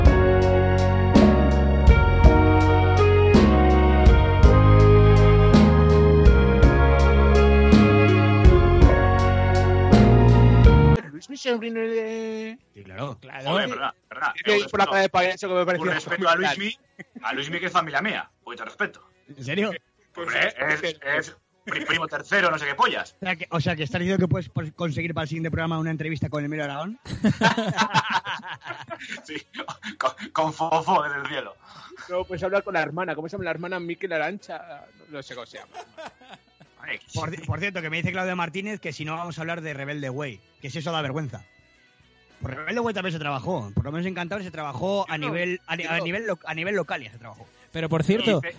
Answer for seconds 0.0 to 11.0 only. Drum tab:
HH |xxxxxx|xxxxxx|xxxxxx|xxxxxx|
SD |---o--|---o--|---oo-|---o--|
BD |o----o|o----o|o----o|o----o|

HH |xxxxxx|
SD |---oo-|
BD |o----o|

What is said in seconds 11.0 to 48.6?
Luis mi sobrino de... Sí, claro. Claro. Joder, verdad, verdad. Eh, por la cara de payaso que me pareció. respeto a Luismi, a Luismi que es familia mía. De respeto. ¿En serio? Hombre, es, es pri- primo tercero, no sé qué pollas. O sea, que, o sea, que estás diciendo que puedes conseguir para el siguiente programa una entrevista con Emilio Aragón. Sí, con, con fofo desde el cielo. No, pues hablar con la hermana. ¿Cómo se llama la hermana? Miquel Arancha. No sé cómo se llama. Por, ci- por cierto, que me dice Claudia Martínez que si no vamos a hablar de Rebelde Way, que si eso da vergüenza. Por Rebelde Way también se trabajó, por lo menos en Cantabria se trabajó a nivel a, nivel a nivel local ya se trabajó. Pero por cierto,